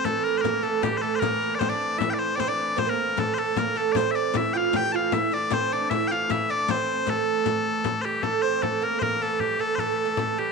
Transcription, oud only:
\new Staff \with { instrumentName = "Oud" } { \time 3/4 \key a \phrygian \tempo 4 = 154 a4 bes8 a8 g8 a8 | bes4 c'16 d'8. e'4 | c'16 d'8. c'16 bes8. a8 a8 | bes8 a8 c'4 e'8 f'8 |
g'8 f'8 e'8 d'8 c'8 d'8 | e'8 f'8 e'8 d'8 c'4 | a2 r8 g8 | a8 c'8 a8 bes8 bes8 a8 |
g8 a8 \tuplet 3/2 { a8 a8 a8 } a8 g8 | }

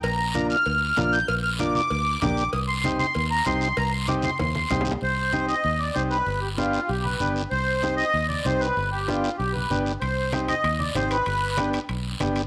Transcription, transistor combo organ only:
\new Staff \with { instrumentName = "Transistor combo organ" } { \time 4/4 \key c \minor \tempo 4 = 192 r4 <bes d' f'>8 r4. <bes d' f'>8 r8 | r4 <bes d' f'>8 r4. <bes d' g'>8 r8 | r4 <c' ees' g'>8 r4. <c' ees' g'>8 r8 | r4 <c' ees' g'>8 r4. <c' ees' g'>8 r8 |
r4 <c' ees' g'>8 r4. <c' ees' g'>8 r8 | r4 <b d' g'>8 r4. <b d' g'>8 r8 | r4 <c' ees' g'>8 r4. <c' ees' g'>8 r8 | r4 <b d' g'>8 r4. <b d' g'>8 r8 |
r4 <c' ees' g'>8 r4. <c' ees' g'>8 r8 | r4 <b d' g'>8 r4. <b d' g'>8 r8 | }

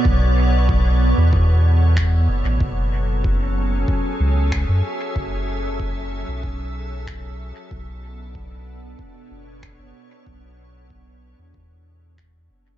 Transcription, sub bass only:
\new Staff \with { instrumentName = "Sub bass" } { \clef bass \time 4/4 \key b \dorian \tempo 4 = 94 b,,4.~ b,,16 e,4.~ e,16 fis,,16 a,,16 | fis,,2 r8 cis,8. fis,16 r8 | fis,,4.~ fis,,16 b,,2 r16 | b,,2 r8 fis,,8. fis,,16 r8 |
b,,4.~ b,,16 e,4.~ e,16 fis,,8 | }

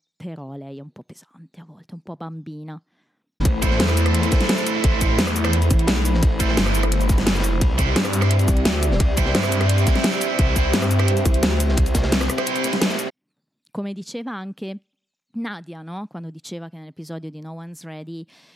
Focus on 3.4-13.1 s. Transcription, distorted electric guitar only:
\new Staff \with { instrumentName = "Distorted electric guitar" } { \time 4/4 \key c \major \tempo 4 = 173 r8 <e' a' c''>4~ <e' a' c''>16 <e' a' c''>2~ <e' a' c''>16~ | <e' a' c''>8 <e' a' c''>8 r8. <e' a' c''>16 r2 | r8 <e' a' c''>4~ <e' a' c''>16 r2 r16 | r8 <e' g' c''>8 r8. <e' g' c''>16 r2 |
r8 <e' g' c''>4~ <e' g' c''>16 <e' g' c''>2~ <e' g' c''>16~ | <e' g' c''>8 <e' g' c''>8 r8. <e' g' c''>16 r2 | r4. r16 <e' g' c''>4 r4 r16 | }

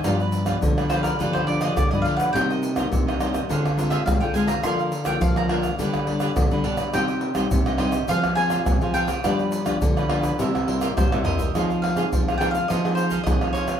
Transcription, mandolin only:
\new Staff \with { instrumentName = "Mandolin" } { \time 4/4 \key c \minor \tempo 4 = 104 r4. c''16 bes'16 b'16 c''16 d''16 ees''16 d''16 ees''16 f''16 fis''16 | g''8 r2 r16 e''16 f''16 g''16 aes''16 bes''16 | c'''8. g''16 f''16 bes''16 r2 r8 | g''4. ees''8 f''8 aes''4 g''8~ |
g''4 r2 c''8 ees''8~ | \key f \minor ees''8 f''4 g''16 f''16 ees''8 c''8 ees''8 des''8 | }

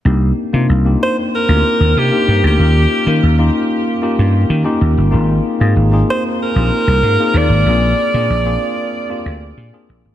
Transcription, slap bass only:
\new Staff \with { instrumentName = "Slap bass" } { \clef bass \time 4/4 \key c \minor \tempo 4 = 95 c,8 r16 c16 c,8 r8. d,16 r16 ees,16 c16 r16 g,16 d,16 | ees,8 r16 ees16 ees,8 r4 g,8 ees16 r16 ees,16 g,,16 | aes,,8 r16 aes,16 aes,,8 r8. bes,,16 r16 c,16 aes,16 r16 ees,16 aes,,16 | bes,,8 r16 bes,16 bes,,8 r4 d,8 bes,16 r16 bes,,16 aes,,16 | }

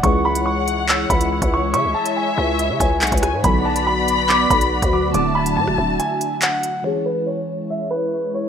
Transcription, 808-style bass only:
\new Staff \with { instrumentName = "808-style bass" } { \clef bass \time 4/4 \key cis \phrygian \tempo 4 = 141 cis,2~ cis,8 cis,8. cis,8. | cis16 cis,16 r4 cis,8. cis16 cis,8 b,,16 cis,8 gis,16 | b,,2~ b,,8 b,,8. d,8. | d,,4 a,16 d,,16 d,,8 r2 |
r1 | }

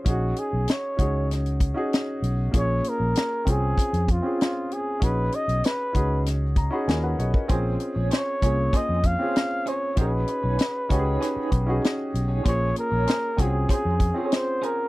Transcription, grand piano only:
\new Staff \with { instrumentName = "Grand piano" } { \time 4/4 \key bes \minor \tempo 4 = 97 << { r1 | r1 | r2 r8 bes''16 b''16 <f' bes' gis''>16 <fis' b' fis''>16 <gis' cis'' dis''>16 <bes' dis''>16~ | <bes' dis''>16 r2. r8. |
r1 | r1 | } \\ { <cis' dis' fis' gis'>4 r8 <cis' dis' fis' gis'>8. r8 <cis' dis' fis' gis'>8. r8 | <bes des' f' aes'>4 r8 <c' des' f' aes'>8. r8 <c' des' f' aes'>8. r8 | <cis' dis' fis' gis'>4 r8 <cis' dis' fis' gis'>8. r8 <cis' dis' fis' gis'>8. r8 | <c' des' f' aes'>4 r8 <bes des' f' aes'>8. r8 <c' des' f' aes'>8. r8 |
<cis' dis' fis' gis'>4 r8 <cis' dis' fis' g' gis'>8. r8 <cis' dis' fis' gis'>8. r8 | <bes des' f' aes'>4 r8 <c' des' f' ges' aes'>8. r8 <c' des' f' aes'>8. r8 | } >> }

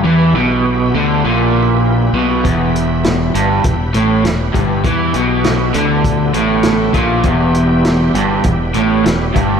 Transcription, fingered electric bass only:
\new Staff \with { instrumentName = "Fingered electric bass" } { \clef bass \time 4/4 \key e \minor \tempo 4 = 100 e,8 b,,4 d,8 ais,,4. b,,8 | e,,4. g,,8 e,,8 a,,8 e,,8 g,,8 | e,8 b,,4 d,4 a,,4 ais,,8 | e,,4. g,,8 e,,8 a,,8 e,,8 g,,8 | }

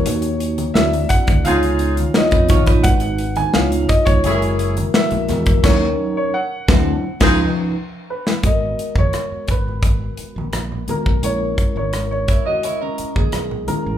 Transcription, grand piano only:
\new Staff \with { instrumentName = "Grand piano" } { \time 4/4 \key gis \minor \tempo 4 = 86 cis''4 e''8 fis''8 eis''4 dis''4 | fis''8. gis''16 eis''8 dis''16 cis''4 r16 e''4 | cis''8. cis''16 fis''2~ fis''8 b'8 | dis''8. cis''8. b'2 ais'8 |
cis''8. cis''8 cis''8 dis''4.~ dis''16 ais'8 | }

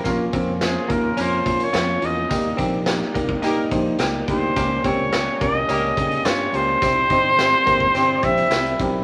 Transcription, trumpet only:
\new Staff \with { instrumentName = "Trumpet" } { \time 4/4 \key bes \dorian \tempo 4 = 106 r4 aes'8 bes'8 c''8. des''8. ees''8~ | ees''8 r2. c''8~ | c''8 des''4 ees''4. des''8 c''8~ | c''2~ c''8 e''4 r8 | }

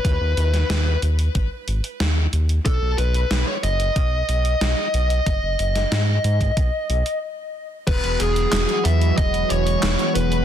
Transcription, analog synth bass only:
\new Staff \with { instrumentName = "Analog synth bass" } { \clef bass \time 4/4 \key e \major \tempo 4 = 92 dis,16 dis,16 dis,8 dis,8 dis,8 gis,,16 r16 gis,,16 r16 dis,8 dis,8 | b,,16 b,,16 b,,8 b,,16 r16 fis,,8 b,,8 b,,8 b,,16 r16 b,,8 | fis,,16 fis,,16 fis,,8 gis,8 gis,8 b,,16 r16 b,,16 r4 r16 | e,,16 e,,16 e,,8 e,,16 r16 e,8 e,,8 e,,8 e,,16 r16 e,,8 | }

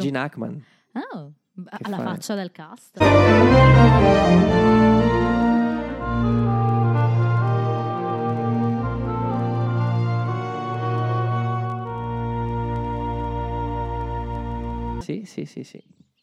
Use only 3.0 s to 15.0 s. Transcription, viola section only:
\new Staff \with { instrumentName = "Viola section" } { \time 3/4 \key bes \major \tempo 4 = 121 << { b'4 c''4 a'8 g'8 | f'4 f'8 c'16 d'16 ees'8 d'16 c'16 | bes2 f4 | g8 a8 bes4 bes4 |
bes2 f4 | ges2 bes8 r8 | r2. | r2. | } \\ { f'4 ees'4 ees'4 | d'4 r2 | d2. | ees4 f8 ees8 d8 ees8 |
f2. | ees8 d8 ees8 f8 ges8 r8 | d'2.~ | d'2. | } >> }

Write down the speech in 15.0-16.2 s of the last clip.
Sì, sì, sì, sì.